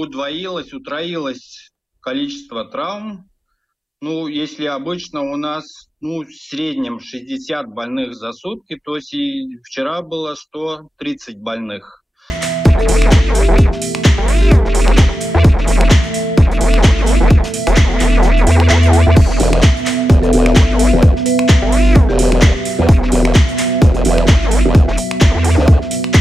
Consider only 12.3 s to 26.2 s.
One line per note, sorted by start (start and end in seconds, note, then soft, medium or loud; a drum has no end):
12.30 26.20 B3 medium
12.30 19.13 E4 medium
12.30 19.15 A4 medium
12.30 26.20 E5 medium
12.30 closed hi-hat soft
12.42 clap medium
12.42 closed hi-hat medium
12.42 open hi-hat medium
12.65 12.87 E1 loud
12.65 kick loud
12.65 closed hi-hat medium
12.79 13.43 A4 medium
12.79 closed hi-hat soft
12.88 13.10 E1 loud
12.88 closed hi-hat medium
12.88 open hi-hat loud
13.02 finger snap medium
13.02 snare soft
13.11 13.46 G1 loud
13.11 kick loud
13.11 snare loud
13.11 clap loud
13.11 closed hi-hat medium
13.25 snare medium
13.35 13.44 G4 medium
13.35 closed hi-hat medium
13.35 open hi-hat loud
13.48 13.70 E1 loud
13.48 13.55 G4 medium
13.58 kick loud
13.58 closed hi-hat medium
13.72 snare medium
13.82 closed hi-hat medium
13.82 open hi-hat loud
13.95 finger snap medium
14.04 kick loud
14.04 snare loud
14.04 clap loud
14.04 closed hi-hat loud
14.18 14.63 G1 loud
14.28 open hi-hat medium
14.41 14.48 G4 medium
14.41 snare soft
14.51 kick loud
14.51 closed hi-hat medium
14.65 15.09 E1 loud
14.65 snare soft
14.75 closed hi-hat medium
14.75 open hi-hat loud
14.88 finger snap medium
14.97 kick loud
14.97 snare loud
14.97 clap loud
14.97 closed hi-hat medium
15.11 snare soft
15.21 closed hi-hat medium
15.21 open hi-hat medium
15.34 15.43 E2 loud
15.44 15.66 E1 loud
15.44 kick loud
15.44 closed hi-hat medium
15.58 snare soft
15.67 15.89 E1 loud
15.67 closed hi-hat medium
15.67 open hi-hat loud
15.81 finger snap medium
15.91 kick loud
15.91 snare loud
15.91 clap loud
15.91 closed hi-hat medium
16.03 closed hi-hat soft
16.14 closed hi-hat medium
16.14 open hi-hat medium
16.37 16.59 E1 loud
16.37 kick loud
16.37 closed hi-hat medium
16.51 closed hi-hat soft
16.61 16.82 E1 loud
16.61 closed hi-hat medium
16.61 open hi-hat loud
16.74 finger snap medium
16.74 snare soft
16.84 17.18 G1 medium
16.84 kick loud
16.84 snare loud
16.84 clap loud
16.84 closed hi-hat medium
16.97 snare medium
17.06 snare loud
17.06 closed hi-hat medium
17.06 open hi-hat medium
17.20 17.42 E1 loud
17.20 snare soft
17.30 kick loud
17.30 closed hi-hat medium
17.44 snare loud
17.44 closed hi-hat medium
17.53 snare soft
17.53 open hi-hat loud
17.67 17.99 E1 loud
17.67 finger snap medium
17.67 closed hi-hat medium
17.77 kick loud
17.77 snare loud
17.77 clap loud
17.77 closed hi-hat medium
17.90 snare soft
18.00 18.45 E1 loud
18.00 clap medium
18.00 closed hi-hat medium
18.00 open hi-hat medium
18.13 snare soft
18.23 snare loud
18.23 closed hi-hat medium
18.37 closed hi-hat soft
18.47 18.68 E2 loud
18.47 closed hi-hat medium
18.47 open hi-hat loud
18.60 finger snap medium
18.70 19.04 E2 loud
18.70 clap loud
18.83 closed hi-hat medium
18.93 closed hi-hat medium
18.93 open hi-hat medium
19.06 19.15 E2 loud
19.16 19.38 E1 loud
19.16 26.20 F#4 medium
19.16 26.20 B4 medium
19.16 kick loud
19.16 closed hi-hat medium
19.16 crash medium
19.30 snare soft
19.40 19.61 E1 loud
19.40 closed hi-hat medium
19.40 open hi-hat loud
19.53 finger snap medium
19.62 kick loud
19.62 snare loud
19.62 clap loud
19.62 closed hi-hat medium
19.77 closed hi-hat soft
19.86 clap medium
19.86 closed hi-hat medium
19.86 open hi-hat medium
20.10 20.31 E1 medium
20.10 kick loud
20.10 closed hi-hat loud
20.23 20.87 A4 medium
20.23 closed hi-hat soft
20.33 20.55 E1 loud
20.33 closed hi-hat medium
20.33 open hi-hat loud
20.46 finger snap medium
20.46 snare soft
20.56 20.90 G1 loud
20.56 kick loud
20.56 snare loud
20.56 clap loud
20.56 closed hi-hat medium
20.70 snare medium
20.79 closed hi-hat medium
20.79 open hi-hat loud
20.93 21.14 E1 medium
21.02 kick loud
21.02 closed hi-hat medium
21.16 snare medium
21.26 21.42 B4 loud
21.26 closed hi-hat medium
21.26 open hi-hat loud
21.39 finger snap medium
21.49 kick loud
21.49 snare loud
21.49 clap loud
21.49 closed hi-hat medium
21.62 22.07 G1 loud
21.72 open hi-hat medium
21.86 snare soft
21.95 kick loud
21.95 closed hi-hat medium
22.09 22.53 E1 loud
22.09 22.15 G4 medium
22.09 snare soft
22.19 22.27 G4 medium
22.19 closed hi-hat medium
22.19 open hi-hat loud
22.32 finger snap medium
22.42 kick loud
22.42 snare loud
22.42 clap loud
22.42 closed hi-hat medium
22.56 snare soft
22.65 closed hi-hat medium
22.65 open hi-hat loud
22.79 22.87 E2 loud
22.89 23.10 E1 loud
22.89 kick loud
22.89 closed hi-hat medium
23.02 snare soft
23.12 23.34 E1 loud
23.12 closed hi-hat medium
23.12 open hi-hat loud
23.25 finger snap medium
23.35 kick loud
23.35 snare loud
23.35 clap loud
23.35 closed hi-hat medium
23.49 closed hi-hat soft
23.58 clap medium
23.58 closed hi-hat medium
23.58 open hi-hat medium
23.82 24.03 E1 medium
23.82 kick loud
23.82 closed hi-hat medium
23.94 closed hi-hat soft
24.05 24.27 E1 loud
24.05 closed hi-hat medium
24.05 open hi-hat loud
24.18 finger snap medium
24.18 snare soft
24.28 24.63 G1 loud
24.28 kick loud
24.28 snare loud
24.28 clap loud
24.28 closed hi-hat medium
24.41 snare medium
24.51 closed hi-hat medium
24.51 open hi-hat loud
24.65 24.86 E1 medium
24.75 kick loud
24.75 closed hi-hat medium
24.88 24.96 E1 loud
24.88 snare medium
24.97 closed hi-hat medium
24.97 open hi-hat loud
25.11 finger snap medium
25.21 25.32 G1 medium
25.21 kick loud
25.21 snare loud
25.21 clap loud
25.21 closed hi-hat medium
25.34 25.56 E2 loud
25.44 open hi-hat medium
25.58 25.79 D2 medium
25.58 snare soft
25.68 kick loud
25.68 closed hi-hat medium
25.81 snare soft
25.91 closed hi-hat medium
25.91 open hi-hat loud
26.04 finger snap medium
26.14 kick loud
26.14 snare loud
26.14 clap loud
26.14 closed hi-hat medium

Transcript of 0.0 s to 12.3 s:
удвоилось, утроилось количество травм, ну, если обычно у нас, ну, в среднем 60 больных за сутки, то си- вчера было 130 больных.